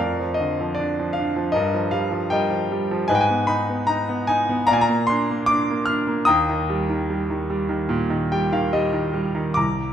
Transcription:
Already playing: A#4 D5 F5
0.00 F2
0.20 F3
0.34 D#5
0.40 D3
0.61 F3
0.75 D5
0.80 D4
0.99 F3
1.13 F5
1.19 D4
1.36 F3
1.52 G2 A#4 D#5
1.74 F3
1.91 G3 F5
2.12 F3
2.30 G3 A#4 D#5 G5
2.51 F3
2.72 G3
2.91 F3
3.08 G#2 B4 D#5 G#5
3.15 G5
3.21 G#5
3.30 B3
3.47 D#4 B5
3.69 B3
3.87 D#4 A#5
4.09 B3
4.27 D#4 G#5
4.49 B3
4.67 D5 F5 A#5
4.71 A#2 G#5
4.81 A#5
4.89 A#3
5.07 D4 C6
5.31 A#3
5.46 D6
5.51 D4
5.71 A#3
5.86 D4 F6
6.07 A#3
6.25 D#2 G5 A#5 D#6
6.50 D#3
6.70 G3
6.89 D#3
7.10 G3
7.30 D#3
7.50 G3
7.69 D#3
7.89 A#2
8.10 D#3
8.32 G3 G5
8.52 D#3 F5
8.73 G3 D#5
8.93 D#3
9.14 G3
9.35 D#3
9.54 C2 A#5 D6

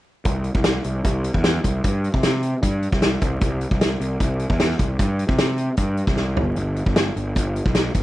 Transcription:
0.25 C2, kick, closed hi-hat
0.44 closed hi-hat
0.54 C2, kick
0.64 snare, closed hi-hat
0.84 C2, closed hi-hat
1.04 C2, kick, closed hi-hat
1.24 closed hi-hat
1.34 E2, kick
1.44 snare, closed hi-hat
1.64 C2, kick, closed hi-hat
1.84 G2, kick, closed hi-hat
2.04 closed hi-hat
2.14 C3, kick
2.23 snare, closed hi-hat
2.43 closed hi-hat
2.63 G2, kick, closed hi-hat
2.83 closed hi-hat
2.92 C2, kick, snare
3.02 snare, closed hi-hat
3.21 C2, kick, closed hi-hat
3.41 C2, kick, closed hi-hat
3.61 closed hi-hat
3.71 C2, kick
3.81 snare, closed hi-hat
4.00 C2, closed hi-hat
4.20 C2, kick, closed hi-hat
4.39 closed hi-hat
4.50 E2, kick
4.60 snare, closed hi-hat
4.70 snare
4.79 C2, kick, closed hi-hat
4.99 G2, kick, closed hi-hat
5.19 closed hi-hat
5.28 C3, kick
5.38 snare, closed hi-hat
5.58 closed hi-hat
5.77 G2, kick, closed hi-hat
5.97 closed hi-hat
6.07 C2, kick, snare
6.17 snare
6.37 G1, floor tom
6.56 G1, closed hi-hat
6.76 closed hi-hat
6.86 G1, kick
6.96 snare, closed hi-hat
7.16 G1, closed hi-hat
7.36 G1, kick, closed hi-hat
7.56 closed hi-hat
7.66 B1, kick
7.75 snare, closed hi-hat
7.94 G1, kick, closed hi-hat

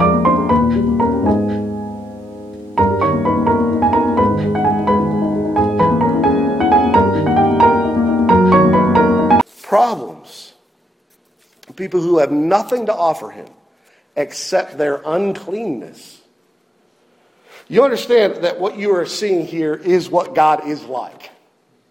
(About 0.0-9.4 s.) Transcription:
Already playing: F2 F3 A#4 F5 A#5
0.00 G#3 D5 D6
0.13 A#3
0.25 D4 C5 C6
0.37 G#4
0.49 D#2 B4 B5
0.62 A#2
0.75 G3
0.87 A#3
1.00 C#4 A#4 A#5
1.13 G4
1.22 G#2 G#3 B3 D#4 G#5
1.27 G#4 D#5
2.78 G2 A#4 A#5
2.90 G3
3.01 D#3 C#5 C#6
3.13 A#3
3.25 D#4 B4 B5
3.36 A#3
3.47 D#4 A#4 A#5
3.59 A#3
3.72 D#4
3.82 A#3 G#5
3.93 D#4 A#4 A#5
4.07 A#3
4.17 G#2 B4 B5
4.31 D#3
4.43 G#3
4.55 D#4 F#5
4.64 G#3 G#4 G#5
4.79 D#4
4.87 G#3 B4 B5
5.00 D#3
5.11 G#3
5.22 D#4
5.33 G#3
5.45 D#4
5.56 G#2 G#4 G#5
5.68 G#3
5.79 E3 B4 B5
5.91 A#3
6.01 C#4 A#4 A#5
6.15 E4
6.24 C#4 G#4 G#5
6.36 A#3
6.48 C#4
6.60 E4 F#5
6.72 C#4 G#4 G#5
6.84 A#3
6.94 G2 A#4 A#5
7.05 G3
7.15 D#3
7.26 A#3 F#5
7.36 D#4 G4 G5
7.50 A#3
7.60 D#4 A#4 A#5
7.73 A#3
7.85 D#4
7.96 A#3
8.08 D#4
8.19 A#3
8.29 F#2 A#4 A#5
8.41 F#3
8.52 D#3 C#5 C#6
8.64 A#3
8.73 D#4 B4 B5
8.87 A#3
8.95 D#4 A#4 A#5
9.09 A#3
9.19 D#4
9.30 A#3 G#5

